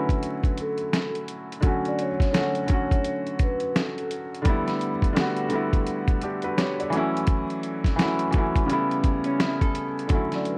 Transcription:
Already playing: D3 F#3 A3 C#4 E4 F#4 B4
0.09 kick, closed hi-hat
0.23 closed hi-hat
0.44 kick, closed hi-hat
0.58 A4, closed hi-hat
0.78 closed hi-hat
0.93 snare, closed hi-hat
1.15 closed hi-hat
1.28 closed hi-hat
1.52 closed hi-hat
1.61 D3 F#3 A3, kick, closed hi-hat
1.66 C#4 F#4
1.85 D5, closed hi-hat
1.99 C#5, closed hi-hat
2.20 kick, snare, closed hi-hat
2.31 D3 F#3 A3, snare, closed hi-hat
2.37 C#4 F#4
2.55 closed hi-hat
2.67 D3 F#3 A3, kick, closed hi-hat
2.71 C#4 F#4
2.91 kick, closed hi-hat
3.04 closed hi-hat
3.27 closed hi-hat
3.39 B4, kick, closed hi-hat
3.60 closed hi-hat
3.76 A4, snare, closed hi-hat
3.98 closed hi-hat
4.11 closed hi-hat
4.35 closed hi-hat
4.42 D3 G3 A3, kick, closed hi-hat
4.47 B3 E4
4.68 snare, closed hi-hat
4.81 closed hi-hat
5.02 kick, closed hi-hat
5.13 D3 G3 A3, snare, closed hi-hat
5.18 B3 F#4
5.37 closed hi-hat
5.49 D3 G3 A3, closed hi-hat
5.54 B3 E4
5.73 kick, closed hi-hat
5.87 closed hi-hat
6.08 kick, closed hi-hat
6.21 D4 G4, closed hi-hat
6.42 F#4 B4, closed hi-hat
6.58 G4 C#5, snare, closed hi-hat
6.80 A4 D5, closed hi-hat
6.90 E3 F#3 A3, closed hi-hat
6.96 C#4 E4
7.17 closed hi-hat
7.27 kick, closed hi-hat
7.50 closed hi-hat
7.63 closed hi-hat
7.84 kick, snare, closed hi-hat
7.96 E3 F#3 A3, snare, closed hi-hat
8.01 C#4 E4
8.19 closed hi-hat
8.31 E3 F#3 A3, kick, closed hi-hat
8.36 C#4 E4
8.56 kick, closed hi-hat
8.66 C#3 G3 A3, closed hi-hat
8.71 B3 E4
8.91 closed hi-hat
9.04 kick, closed hi-hat
9.24 C#4, closed hi-hat
9.40 E4, snare, closed hi-hat
9.61 A4, kick, closed hi-hat
9.75 closed hi-hat
9.99 closed hi-hat
10.08 D3 F#3 A3 E4, kick, closed hi-hat
10.12 E3 F#3 A3 C#4 E4 A4
10.32 D5, snare, closed hi-hat
10.45 B4, closed hi-hat

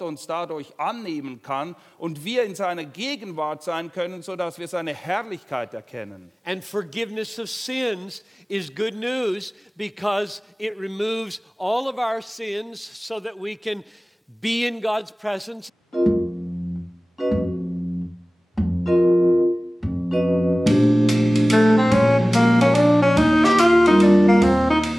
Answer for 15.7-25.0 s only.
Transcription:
15.93 C4 F4 A#4 D#5
16.06 F2
17.18 C#4 F#4 B4 D#5
17.31 F2
18.57 F2
18.86 C4 F4 A#4 D#5
19.83 F2
20.11 C#4 F#4 B4 D#5
20.66 A#1 A3 D4 G4 C5, kick, ride
21.08 hi-hat pedal, ride
21.35 ride
21.50 A3, ride
21.78 C4
21.91 A#1 C#4, kick, ride
22.20 F#3
22.33 G#3 A#3 C#4 F#4 A#4, hi-hat pedal, ride
22.61 C#4, ride
22.75 D4, ride
23.03 C#4
23.16 D#2 D#4, kick, ride
23.44 G4, snare
23.58 F4, hi-hat pedal, ride
23.86 G3 C4 D#4 F4 A#4, ride
24.00 D4, ride
24.28 A#3
24.41 D#2 C4, kick, ride
24.70 D#4
24.83 ride

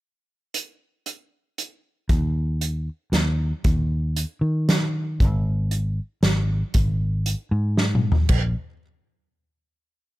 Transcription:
0.54 closed hi-hat
1.06 closed hi-hat
1.58 closed hi-hat
2.09 D#2, kick, closed hi-hat
2.61 closed hi-hat
3.12 D#2, snare, closed hi-hat
3.64 D#2, kick, closed hi-hat
4.16 closed hi-hat
4.41 D#3
4.69 snare, closed hi-hat
5.20 G#1, kick, closed hi-hat
5.71 closed hi-hat
6.23 G#1, snare, closed hi-hat
6.74 G#1, kick, closed hi-hat
7.26 closed hi-hat
7.51 G#2
7.77 snare
7.95 mid tom
8.12 floor tom
8.29 A#1, kick, crash

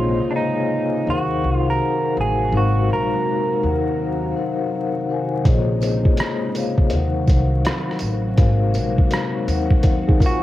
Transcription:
Already playing: A#1 C3 C#3 G#3 A#3 D#4 F4 G#4 C5 C#5 D#5
0.20 A#3 F4 G#4 C5 C#5 F5
0.31 D4 G#5
0.35 D#4 C5
0.72 C#5 A#5
0.96 G#4 F5
1.05 D#2 D#3 F#3 D#4 F#4 A#4 C5
1.10 F#4 F5 F#5
1.44 C2
1.54 F4
1.70 A#4
2.17 A1 G#4
2.52 G#1 C3 G#3 A#3 D#4 F#4 A#4 C5
2.56 F#4 F5
2.90 A#1 A#4
3.13 G#3 D#4 F#4 A#4 C5 F5
3.62 D#2 C3 D#3 D#4 A#4 C5 F5 F#5
4.36 D#4 A#4 C5 F5 F#5
5.09 D#4 A#4 C5 F5 G#5
5.44 A#1 C#3 G#3 A#3 D#4 F4 G#4 C5 C#5 D#5, kick, closed hi-hat
5.82 closed hi-hat, tambourine
6.05 A#3 F4 G#4 C5 C#5 D#5, kick
6.17 cross-stick, closed hi-hat
6.55 A#3 F4 G#4 C5 C#5 F5, closed hi-hat, tambourine
6.78 kick
6.90 D#2 D#3 F#3 D#4 F#4 A#4 C5, closed hi-hat
6.94 F5 F#5
7.27 C2, kick, closed hi-hat, tambourine
7.65 cross-stick, closed hi-hat
7.91 cross-stick
7.99 A1, closed hi-hat, tambourine
8.36 G#1 C3 G#3 A#3 D#4 F#4 A#4 C5 F5, kick, closed hi-hat
8.74 A#1, closed hi-hat, tambourine
8.98 G#3 F#4 A#4 C5 F5, kick
9.11 cross-stick, closed hi-hat
9.47 D#2 D#3 C4 D#4 A#4 C5 F5 F#5, closed hi-hat, tambourine
9.71 kick
9.83 kick, closed hi-hat
10.08 D#4 G#4, kick
10.20 D#4 F4 A#4 C5 G#5, kick, closed hi-hat, tambourine
10.26 F#4

